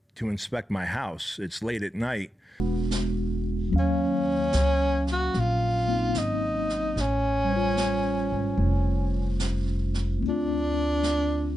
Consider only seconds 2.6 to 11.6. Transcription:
Already playing: E1 G#3 B3 D4 F#4
2.91 snare, hi-hat pedal
3.70 D#2 F#3 A#3 C#4, brush sweep
3.76 C#4 F5
4.53 C#2, snare, hi-hat pedal
5.07 snare
5.12 F#4
5.34 A#1, brush sweep, snare
5.39 F4
5.88 A#3 C4 D#4
6.14 G#1 D#4, snare, hi-hat pedal
6.69 snare
6.96 A1, brush sweep, snare
7.00 C#4
7.45 G3
7.49 C#4 C5
7.56 F4
7.77 snare, hi-hat pedal
8.32 G#1
8.57 F1, brush sweep
9.40 snare, hi-hat pedal
9.94 snare
10.18 A3 C4, brush sweep
10.22 D2 D4
10.28 D4 F4
11.03 snare, hi-hat pedal

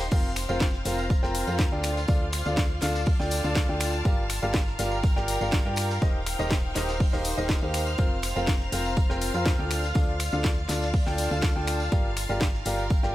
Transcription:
Already playing: D#4 C5 G5 C6 C7
0.00 tambourine
0.11 F1 C4 F4 A#4 C5 F5 F6, kick, crash, tambourine
0.36 finger snap, snare, open hi-hat, tambourine
0.49 F1 C4 F4 A#4 C5 F5, tambourine
0.60 kick, snare, tambourine
0.73 snare
0.85 F1 C4 F4 A#4 C5 F5, open hi-hat, tambourine
0.89 A#5
0.98 tambourine
1.10 kick, tambourine
1.23 F1 C4 F4 A#4 C5 G5, snare
1.35 open hi-hat, tambourine
1.47 F2 C4 F4 A#4 C5 F5, tambourine
1.59 kick, snare, tambourine
1.72 D2 D4 F4 A4 D5 G5
1.83 finger snap, open hi-hat, tambourine
1.97 snare, tambourine
2.08 D2 D4 F4 A4 D5 F5, kick, tambourine
2.09 D5, tambourine
2.32 finger snap, snare, open hi-hat, tambourine
2.45 D2 D4 F4 A4 D5 F5, tambourine
2.57 kick, snare, tambourine
2.81 D2 D4 F4 A4 D5 F5, snare, open hi-hat, tambourine
2.83 A5, tambourine
2.95 snare, tambourine
3.06 kick, open hi-hat, tambourine
3.20 D2 D4 F4 A4 D5 G5, snare
3.31 open hi-hat, tambourine
3.44 D2 D4 F4 A4 D5 F5, tambourine
3.55 kick, snare, tambourine
3.69 D2 D4 F4 A4 D5 G5
3.80 finger snap, open hi-hat, tambourine
3.93 tambourine
4.05 G1 F4 G4 A#4 D5 F5, kick, tambourine
4.30 finger snap, snare, open hi-hat, tambourine
4.42 G1 F4 G4 A#4 D5 F5, tambourine
4.49 A#4
4.54 kick, snare, tambourine
4.67 snare
4.79 G1 F4 G4 A#4 D5 F5, open hi-hat, tambourine
4.92 G5, tambourine
5.03 kick, tambourine
5.16 G1 F4 G4 A#4 D5 G5, snare
5.28 open hi-hat, tambourine
5.41 G1 F4 G4 A#4 D5 F5, tambourine
5.52 kick, snare, tambourine
5.65 G2 F4 G4 A#4 D5 G5
5.76 finger snap, open hi-hat, tambourine
5.90 snare, tambourine
6.02 D#1 D#4 G4 A#4 C5 D#5, kick, tambourine
6.26 finger snap, snare, open hi-hat, tambourine
6.32 C5
6.39 D#1 D#4 G4 A#4 C5 D#5, tambourine
6.51 kick, snare, tambourine
6.75 D#1 D#4 G4 A#4 C5 D#5, snare, open hi-hat, tambourine
6.89 snare, tambourine
7.00 kick, open hi-hat, tambourine
7.12 D#1 D#4 G4 A#4 C5 F5, snare
7.24 open hi-hat, tambourine
7.38 D#1 D#4 G4 A#4 C5 D#5, tambourine
7.49 kick, snare, tambourine
7.62 D#2 D#4 G4 A#4 C5 F5
7.74 finger snap, open hi-hat, tambourine
7.87 tambourine
7.98 F1 C4 F4 A#4 C5 F5, kick, tambourine
8.22 finger snap, snare, open hi-hat, tambourine
8.34 F1 C4 F4 A#4 C5 F5 A#5, tambourine
8.47 kick, snare, tambourine
8.61 snare
8.72 F1 C4 F4 A#4 C5 F5, open hi-hat, tambourine
8.85 tambourine
8.97 kick, tambourine
9.10 F1 C4 F4 A#4 C5 G5, snare
9.21 open hi-hat, tambourine
9.34 F2 C4 F4 A#4 C5 F5, tambourine
9.46 kick, snare, tambourine
9.59 D2 D4 F4 A4 D5 G5
9.70 finger snap, open hi-hat, tambourine
9.83 snare, tambourine
9.93 D2 D4 F4 A4 D5 F5, kick, tambourine
10.20 finger snap, snare, open hi-hat, tambourine
10.32 D2 D4 F4 A4 D5 F5, tambourine
10.44 kick, snare, tambourine
10.69 D2 D4 F4 A4 D5 F5 A5, snare, open hi-hat, tambourine
10.82 snare, tambourine
10.94 kick, open hi-hat, tambourine
11.06 D2 D4 F4 A4 D5 G5, snare
11.18 open hi-hat, tambourine
11.31 D2 D4 F4 A4 D5 F5, tambourine
11.42 kick, snare, tambourine
11.56 D2 D4 F4 A4 D5 G5
11.67 finger snap, open hi-hat, tambourine
11.80 tambourine
11.92 G1 F4 G4 A#4 D5 F5, kick, tambourine
12.06 A#4
12.17 finger snap, snare, open hi-hat, tambourine
12.29 G1 F4 G4 A#4 D5 F5, tambourine
12.41 kick, snare, tambourine
12.54 G5, snare
12.65 G1 F4 G4 A#4 D5 F5, open hi-hat, tambourine
12.79 tambourine
12.90 kick, tambourine
13.03 G1 F4 G4 A#4 D5 G5, snare

